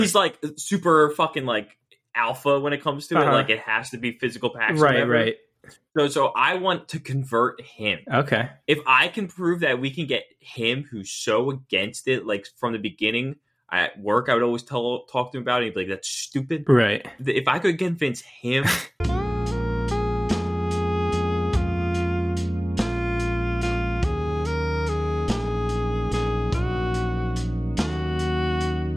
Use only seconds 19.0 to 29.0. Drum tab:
HH |xxxxxxxxxxxx|xxxxxxxxxxxx|
SD |---o-----o-o|---o-o---o--|
BD |o-----o-----|o-----o-----|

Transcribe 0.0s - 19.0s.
he's like super fucking like alpha when it comes to Uh-huh. it. Like it has to be physical packs. right, right. So so I want to convert him. Okay. if I can prove that we can get him who's so against it, like from the beginning at work, I would always tell talk to him about it. He'd be like, "That's stupid." Right. If I could convince him